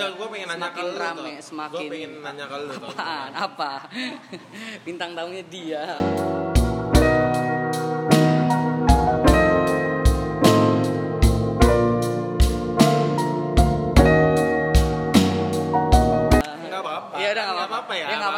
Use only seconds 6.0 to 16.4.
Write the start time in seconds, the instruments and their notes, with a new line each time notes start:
Already playing: cello F#2, tonewheel organ E3 C#4 F#4 A#4, grand piano C#4 E4 F#4 A#4 E5
6.17 closed hi-hat
6.55 cello A#2, kick, closed hi-hat
6.93 grand piano B2 B3 D#4 F#4 A#4 D5, cello B2, tonewheel organ D#3 B3, kick, closed hi-hat
7.02 grand piano D#5
7.34 closed hi-hat
7.73 closed hi-hat
8.08 cello D#3, grand piano B3 D#4 F#4 A#4 D#5, snare, closed hi-hat
8.50 grand piano F#5 A#5, closed hi-hat
8.87 cello E2, grand piano F5 G#5, kick, closed hi-hat
9.07 grand piano D#5 F#5
9.24 cello F2, grand piano C4 D#4 F4 A4 D5, kick, closed hi-hat
9.29 tonewheel organ A3 C4 F4
9.34 grand piano D#5
9.67 closed hi-hat
10.05 kick, closed hi-hat
10.42 cello A2, grand piano C4 D#4 F4 A4 D#5, snare, closed hi-hat
10.84 closed hi-hat
11.22 cello A2, kick, closed hi-hat
11.60 grand piano A#2 F4 A#4 B4, cello A#2, tonewheel organ D3 F3 A#3, kick, closed hi-hat
11.68 grand piano D5
12.02 closed hi-hat
12.40 kick, snare, closed hi-hat
12.77 cello D3, grand piano F4 A#4 E5, snare, closed hi-hat
12.86 grand piano F5
13.18 grand piano A#5, closed hi-hat
13.57 cello D2, grand piano F5, kick, closed hi-hat
13.96 cello D#2, tonewheel organ D#3 C#4 F#4, grand piano D#3 C#4 D#4 F#4 A#4 C#5, kick, closed hi-hat
14.05 grand piano D#5
14.37 closed hi-hat
14.75 kick, snare, closed hi-hat
15.14 cello F#2, snare, closed hi-hat
15.53 closed hi-hat
15.73 grand piano F#5 A#5
15.92 cello A#2, grand piano D#5 F#5, kick, closed hi-hat
16.13 grand piano D#5
16.31 grand piano B2 B3 D#4 F#4 G#4 D#5, cello B2, tonewheel organ B2 G#3 B3, kick, closed hi-hat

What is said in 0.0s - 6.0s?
Udah, gue pengen nanya ke semakin lu rame, Tok. semakin Gue pengen nanya ke lu. Apaan? Apa? Bintang tamunya dia.